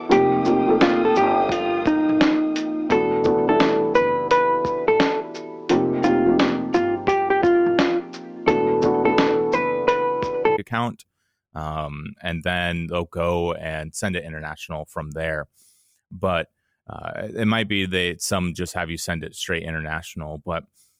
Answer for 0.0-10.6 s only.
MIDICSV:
0, 0, Header, 1, 6, 480
1, 0, Start_track
1, 0, Tempo, 697674
1, 76, Time_signature, 4, 2, 24, 8
1, 7276, End_track
2, 0, Start_track
2, 0, Title_t, "String section"
2, 0, Program_c, 0, 48
2, 69, Note_on_c, 0, 79, 74
2, 70, Note_on_c, 0, 58, 79
2, 70, Note_on_c, 0, 77, 68
2, 70, Note_on_c, 0, 87, 90
2, 1973, Note_off_c, 0, 79, 0
2, 1974, Note_off_c, 0, 58, 0
2, 1974, Note_off_c, 0, 77, 0
2, 1974, Note_off_c, 0, 87, 0
2, 7276, End_track
3, 0, Start_track
3, 0, Title_t, "Hollow-body jazz guitar"
3, 0, Program_c, 1, 26
3, 83, Note_on_c, 1, 67, 112
3, 532, Note_off_c, 1, 67, 0
3, 567, Note_on_c, 1, 65, 89
3, 700, Note_off_c, 1, 65, 0
3, 722, Note_on_c, 1, 69, 69
3, 794, Note_off_c, 1, 69, 0
3, 807, Note_on_c, 1, 67, 77
3, 1043, Note_off_c, 1, 67, 0
3, 1043, Note_on_c, 1, 65, 74
3, 1256, Note_off_c, 1, 65, 0
3, 1288, Note_on_c, 1, 63, 66
3, 1974, Note_off_c, 1, 63, 0
3, 2009, Note_on_c, 1, 69, 101
3, 2372, Note_off_c, 1, 69, 0
3, 2401, Note_on_c, 1, 69, 59
3, 2703, Note_off_c, 1, 69, 0
3, 2720, Note_on_c, 1, 71, 82
3, 2934, Note_off_c, 1, 71, 0
3, 2967, Note_on_c, 1, 71, 84
3, 3331, Note_off_c, 1, 71, 0
3, 3357, Note_on_c, 1, 69, 67
3, 3569, Note_off_c, 1, 69, 0
3, 4156, Note_on_c, 1, 65, 67
3, 4372, Note_off_c, 1, 65, 0
3, 4639, Note_on_c, 1, 65, 70
3, 4775, Note_off_c, 1, 65, 0
3, 4870, Note_on_c, 1, 67, 77
3, 5010, Note_off_c, 1, 67, 0
3, 5024, Note_on_c, 1, 67, 72
3, 5105, Note_off_c, 1, 67, 0
3, 5114, Note_on_c, 1, 65, 73
3, 5484, Note_off_c, 1, 65, 0
3, 5832, Note_on_c, 1, 69, 98
3, 6203, Note_off_c, 1, 69, 0
3, 6228, Note_on_c, 1, 69, 62
3, 6561, Note_off_c, 1, 69, 0
3, 6561, Note_on_c, 1, 71, 84
3, 6774, Note_off_c, 1, 71, 0
3, 6796, Note_on_c, 1, 71, 82
3, 7165, Note_off_c, 1, 71, 0
3, 7191, Note_on_c, 1, 69, 66
3, 7276, Note_off_c, 1, 69, 0
3, 7276, End_track
4, 0, Start_track
4, 0, Title_t, "Felt piano"
4, 0, Program_c, 2, 0
4, 0, Control_c, 2, 64, 127
4, 63, Note_on_c, 2, 53, 80
4, 65, Note_on_c, 2, 58, 78
4, 71, Note_on_c, 2, 60, 74
4, 76, Note_on_c, 2, 63, 83
4, 80, Note_on_c, 2, 67, 95
4, 84, Control_c, 2, 64, 0
4, 195, Control_c, 2, 64, 127
4, 281, Note_off_c, 2, 53, 0
4, 282, Note_off_c, 2, 58, 0
4, 285, Note_off_c, 2, 60, 0
4, 287, Note_off_c, 2, 63, 0
4, 289, Note_off_c, 2, 67, 0
4, 314, Note_on_c, 2, 53, 74
4, 319, Note_on_c, 2, 58, 68
4, 325, Note_on_c, 2, 60, 62
4, 330, Note_on_c, 2, 63, 69
4, 334, Note_on_c, 2, 67, 69
4, 443, Note_off_c, 2, 53, 0
4, 445, Note_off_c, 2, 58, 0
4, 448, Note_off_c, 2, 60, 0
4, 451, Note_off_c, 2, 63, 0
4, 452, Note_off_c, 2, 67, 0
4, 459, Note_on_c, 2, 53, 71
4, 465, Note_on_c, 2, 58, 61
4, 470, Note_on_c, 2, 60, 65
4, 473, Note_on_c, 2, 63, 61
4, 477, Note_on_c, 2, 69, 80
4, 1243, Note_off_c, 2, 53, 0
4, 1246, Note_off_c, 2, 58, 0
4, 1249, Note_off_c, 2, 60, 0
4, 1250, Note_off_c, 2, 63, 0
4, 1252, Note_off_c, 2, 69, 0
4, 1990, Note_on_c, 2, 52, 62
4, 1993, Note_on_c, 2, 57, 60
4, 2001, Note_on_c, 2, 59, 56
4, 2004, Control_c, 2, 64, 0
4, 2005, Note_on_c, 2, 62, 57
4, 2012, Note_on_c, 2, 66, 74
4, 2115, Control_c, 2, 64, 127
4, 2204, Note_off_c, 2, 52, 0
4, 2206, Note_off_c, 2, 57, 0
4, 2210, Note_off_c, 2, 59, 0
4, 2211, Note_off_c, 2, 62, 0
4, 2215, Note_off_c, 2, 66, 0
4, 2225, Note_on_c, 2, 52, 71
4, 2232, Note_on_c, 2, 57, 68
4, 2235, Note_on_c, 2, 59, 65
4, 2241, Note_on_c, 2, 62, 63
4, 2246, Note_on_c, 2, 66, 74
4, 2358, Note_off_c, 2, 52, 0
4, 2361, Note_off_c, 2, 57, 0
4, 2363, Note_off_c, 2, 59, 0
4, 2366, Note_off_c, 2, 62, 0
4, 2368, Note_off_c, 2, 66, 0
4, 2387, Note_on_c, 2, 52, 69
4, 2392, Note_on_c, 2, 55, 45
4, 2396, Note_on_c, 2, 59, 57
4, 2403, Note_on_c, 2, 62, 64
4, 2406, Note_on_c, 2, 64, 78
4, 2423, Note_off_c, 2, 55, 0
4, 2439, Note_on_c, 2, 57, 66
4, 3167, Note_off_c, 2, 52, 0
4, 3172, Note_off_c, 2, 59, 0
4, 3175, Note_off_c, 2, 62, 0
4, 3177, Note_off_c, 2, 64, 0
4, 3193, Note_off_c, 2, 57, 0
4, 3916, Note_on_c, 2, 53, 85
4, 3920, Note_on_c, 2, 58, 69
4, 3926, Control_c, 2, 64, 0
4, 3927, Note_on_c, 2, 60, 77
4, 3931, Note_on_c, 2, 63, 66
4, 3938, Note_on_c, 2, 67, 94
4, 4064, Control_c, 2, 64, 127
4, 4127, Note_off_c, 2, 53, 0
4, 4129, Note_off_c, 2, 58, 0
4, 4132, Note_off_c, 2, 60, 0
4, 4135, Note_off_c, 2, 63, 0
4, 4138, Note_off_c, 2, 67, 0
4, 4152, Note_on_c, 2, 53, 69
4, 4157, Note_on_c, 2, 58, 63
4, 4165, Note_on_c, 2, 60, 65
4, 4169, Note_on_c, 2, 63, 60
4, 4174, Note_on_c, 2, 67, 80
4, 4281, Note_off_c, 2, 53, 0
4, 4284, Note_off_c, 2, 58, 0
4, 4288, Note_off_c, 2, 60, 0
4, 4290, Note_off_c, 2, 63, 0
4, 4293, Note_off_c, 2, 67, 0
4, 4303, Note_on_c, 2, 53, 63
4, 4309, Note_on_c, 2, 58, 65
4, 4314, Note_on_c, 2, 60, 58
4, 4321, Note_on_c, 2, 63, 65
4, 4327, Note_on_c, 2, 67, 78
4, 5085, Note_off_c, 2, 53, 0
4, 5088, Note_off_c, 2, 58, 0
4, 5091, Note_off_c, 2, 60, 0
4, 5094, Note_off_c, 2, 63, 0
4, 5097, Note_off_c, 2, 67, 0
4, 5822, Note_on_c, 2, 52, 65
4, 5829, Note_on_c, 2, 57, 62
4, 5834, Note_on_c, 2, 59, 61
4, 5841, Note_on_c, 2, 62, 65
4, 5844, Note_on_c, 2, 66, 72
4, 5846, Control_c, 2, 64, 0
4, 5945, Control_c, 2, 64, 127
4, 6040, Note_off_c, 2, 52, 0
4, 6043, Note_off_c, 2, 57, 0
4, 6046, Note_off_c, 2, 59, 0
4, 6049, Note_off_c, 2, 62, 0
4, 6051, Note_off_c, 2, 66, 0
4, 6067, Note_on_c, 2, 52, 73
4, 6072, Note_on_c, 2, 57, 60
4, 6080, Note_on_c, 2, 59, 63
4, 6083, Note_on_c, 2, 62, 70
4, 6088, Note_on_c, 2, 66, 84
4, 6199, Note_off_c, 2, 52, 0
4, 6201, Note_off_c, 2, 57, 0
4, 6205, Note_off_c, 2, 59, 0
4, 6207, Note_off_c, 2, 62, 0
4, 6209, Note_off_c, 2, 66, 0
4, 6218, Note_on_c, 2, 52, 69
4, 6221, Note_on_c, 2, 57, 61
4, 6229, Note_on_c, 2, 59, 68
4, 6232, Note_on_c, 2, 62, 67
4, 6237, Note_on_c, 2, 69, 71
4, 7002, Note_off_c, 2, 52, 0
4, 7004, Note_off_c, 2, 57, 0
4, 7008, Note_off_c, 2, 59, 0
4, 7010, Note_off_c, 2, 62, 0
4, 7012, Note_off_c, 2, 69, 0
4, 7276, End_track
5, 0, Start_track
5, 0, Title_t, "Upright bass"
5, 0, Program_c, 3, 32
5, 82, Note_on_c, 3, 29, 106
5, 771, Note_off_c, 3, 29, 0
5, 802, Note_on_c, 3, 31, 101
5, 1404, Note_off_c, 3, 31, 0
5, 1437, Note_on_c, 3, 33, 90
5, 1507, Note_off_c, 3, 33, 0
5, 2001, Note_on_c, 3, 28, 97
5, 2691, Note_off_c, 3, 28, 0
5, 2727, Note_on_c, 3, 30, 83
5, 3326, Note_off_c, 3, 30, 0
5, 3359, Note_on_c, 3, 33, 80
5, 3428, Note_off_c, 3, 33, 0
5, 3928, Note_on_c, 3, 29, 99
5, 4614, Note_off_c, 3, 29, 0
5, 4648, Note_on_c, 3, 31, 92
5, 5247, Note_off_c, 3, 31, 0
5, 5272, Note_on_c, 3, 33, 85
5, 5343, Note_off_c, 3, 33, 0
5, 5838, Note_on_c, 3, 28, 93
5, 6529, Note_off_c, 3, 28, 0
5, 6564, Note_on_c, 3, 30, 83
5, 7165, Note_off_c, 3, 30, 0
5, 7198, Note_on_c, 3, 33, 83
5, 7267, Note_off_c, 3, 33, 0
5, 7276, End_track
6, 0, Start_track
6, 0, Title_t, "Drums"
6, 77, Note_on_c, 9, 42, 69
6, 146, Note_off_c, 9, 42, 0
6, 310, Note_on_c, 9, 82, 51
6, 379, Note_off_c, 9, 82, 0
6, 557, Note_on_c, 9, 42, 55
6, 559, Note_on_c, 9, 38, 103
6, 625, Note_off_c, 9, 42, 0
6, 627, Note_off_c, 9, 38, 0
6, 796, Note_on_c, 9, 82, 47
6, 865, Note_off_c, 9, 82, 0
6, 1028, Note_on_c, 9, 36, 77
6, 1044, Note_on_c, 9, 42, 71
6, 1096, Note_off_c, 9, 36, 0
6, 1113, Note_off_c, 9, 42, 0
6, 1277, Note_on_c, 9, 36, 84
6, 1279, Note_on_c, 9, 82, 45
6, 1345, Note_off_c, 9, 36, 0
6, 1348, Note_off_c, 9, 82, 0
6, 1520, Note_on_c, 9, 38, 106
6, 1522, Note_on_c, 9, 42, 59
6, 1588, Note_off_c, 9, 38, 0
6, 1591, Note_off_c, 9, 42, 0
6, 1761, Note_on_c, 9, 42, 46
6, 1761, Note_on_c, 9, 82, 44
6, 1830, Note_off_c, 9, 42, 0
6, 1830, Note_off_c, 9, 82, 0
6, 1996, Note_on_c, 9, 36, 100
6, 1999, Note_on_c, 9, 42, 70
6, 2065, Note_off_c, 9, 36, 0
6, 2067, Note_off_c, 9, 42, 0
6, 2231, Note_on_c, 9, 82, 45
6, 2243, Note_on_c, 9, 36, 89
6, 2300, Note_off_c, 9, 82, 0
6, 2311, Note_off_c, 9, 36, 0
6, 2478, Note_on_c, 9, 42, 53
6, 2480, Note_on_c, 9, 38, 101
6, 2547, Note_off_c, 9, 42, 0
6, 2549, Note_off_c, 9, 38, 0
6, 2718, Note_on_c, 9, 82, 42
6, 2786, Note_off_c, 9, 82, 0
6, 2963, Note_on_c, 9, 42, 66
6, 3032, Note_off_c, 9, 42, 0
6, 3198, Note_on_c, 9, 36, 83
6, 3202, Note_on_c, 9, 82, 41
6, 3266, Note_off_c, 9, 36, 0
6, 3271, Note_off_c, 9, 82, 0
6, 3439, Note_on_c, 9, 38, 102
6, 3442, Note_on_c, 9, 42, 52
6, 3508, Note_off_c, 9, 38, 0
6, 3511, Note_off_c, 9, 42, 0
6, 3679, Note_on_c, 9, 82, 47
6, 3748, Note_off_c, 9, 82, 0
6, 3917, Note_on_c, 9, 42, 68
6, 3986, Note_off_c, 9, 42, 0
6, 4151, Note_on_c, 9, 82, 47
6, 4220, Note_off_c, 9, 82, 0
6, 4399, Note_on_c, 9, 42, 54
6, 4401, Note_on_c, 9, 38, 100
6, 4467, Note_off_c, 9, 42, 0
6, 4469, Note_off_c, 9, 38, 0
6, 4634, Note_on_c, 9, 82, 44
6, 4703, Note_off_c, 9, 82, 0
6, 4865, Note_on_c, 9, 36, 82
6, 4879, Note_on_c, 9, 42, 70
6, 4934, Note_off_c, 9, 36, 0
6, 4948, Note_off_c, 9, 42, 0
6, 5114, Note_on_c, 9, 36, 85
6, 5117, Note_on_c, 9, 82, 43
6, 5183, Note_off_c, 9, 36, 0
6, 5185, Note_off_c, 9, 82, 0
6, 5357, Note_on_c, 9, 38, 100
6, 5360, Note_on_c, 9, 42, 54
6, 5426, Note_off_c, 9, 38, 0
6, 5428, Note_off_c, 9, 42, 0
6, 5596, Note_on_c, 9, 82, 41
6, 5665, Note_off_c, 9, 82, 0
6, 5833, Note_on_c, 9, 36, 104
6, 5837, Note_on_c, 9, 42, 65
6, 5902, Note_off_c, 9, 36, 0
6, 5906, Note_off_c, 9, 42, 0
6, 6068, Note_on_c, 9, 82, 47
6, 6080, Note_on_c, 9, 36, 91
6, 6137, Note_off_c, 9, 82, 0
6, 6148, Note_off_c, 9, 36, 0
6, 6316, Note_on_c, 9, 42, 57
6, 6318, Note_on_c, 9, 38, 103
6, 6384, Note_off_c, 9, 42, 0
6, 6386, Note_off_c, 9, 38, 0
6, 6553, Note_on_c, 9, 82, 42
6, 6622, Note_off_c, 9, 82, 0
6, 6801, Note_on_c, 9, 42, 71
6, 6870, Note_off_c, 9, 42, 0
6, 7035, Note_on_c, 9, 36, 84
6, 7038, Note_on_c, 9, 82, 44
6, 7104, Note_off_c, 9, 36, 0
6, 7107, Note_off_c, 9, 82, 0
6, 7276, End_track
0, 0, End_of_file